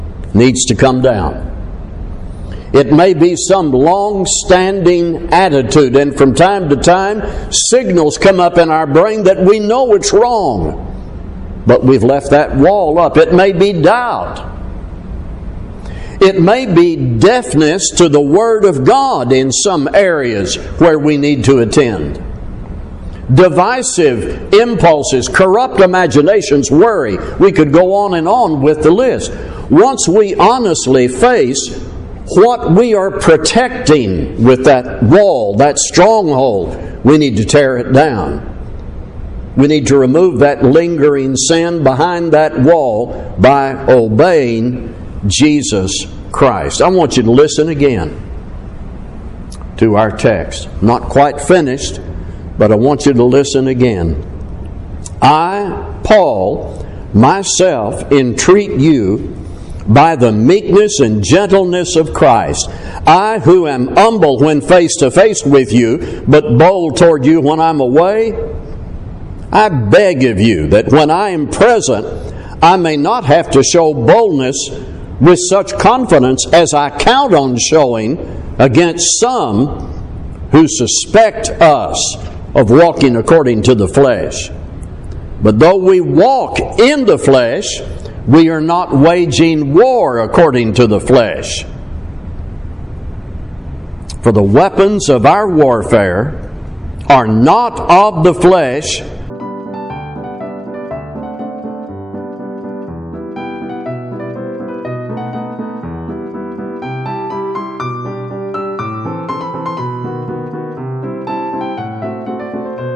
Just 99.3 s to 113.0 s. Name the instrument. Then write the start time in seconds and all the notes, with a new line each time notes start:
grand piano
99.40 G3 B3 D4 B5
99.66 G3 B3 D4
99.74 A5
99.90 D2 G5
100.15 G3 B3 D4
100.24 F#5
100.40 G3 B3 D4 E5
100.66 G3 B3 D4
100.74 D5
100.91 D2 E5
101.15 A3 C4 D4
101.23 F#5
101.39 A3 C4 D4 F#5
101.64 A3 C4 D4
101.88 G2
102.13 G3 B3 D4
102.39 G3 B3 D4
102.63 G3 B3 D4
102.88 E2
103.13 G3 B3 E4
103.36 G3 B3 E4 G5
103.61 G3 B3 E4
103.69 F#5
103.86 B2 E5
104.11 G3 B3 E4
104.19 D5
104.35 G3 B3 E4 C5
104.59 G3 B3 E4
104.68 B4
104.85 B2 D#5
105.09 A3 B3 D#4
105.17 F#5
105.33 A3 B3 D#4 F#5
105.58 A3 B3 D#4
105.83 E2
106.08 G3 B3 E4
106.34 G3 B3 E4
106.58 G3 B3 E4
106.82 C3 G5
107.06 G3 E4 G4 A5
107.30 G3 E4 G4 B5
107.55 G3 E4 G4 C6
107.80 B2 D6
108.05 G3 D4 G4
108.30 G3 D4 G4
108.54 G3 D4 G4 E6
108.79 A2 D6
109.05 E3 C4 A4
109.29 E3 C4 A4 C6
109.41 B5
109.54 E3 C4 A4
109.66 C6
109.77 B2 B5
110.04 D#3 B3 F#4
110.27 D#3 B3 F#4
110.53 D#3 B3 F#4
110.77 C3
111.03 G3 C4 E4
111.27 G3 C4 E4 A5
111.53 G3 C4 E4
111.61 G5
111.78 A2 F#5
112.02 A3 C4 F#4 E5
112.26 A3 C4 F#4 F#5
112.40 D5
112.53 A3 C4 F#4
112.65 C5
112.78 B2 C5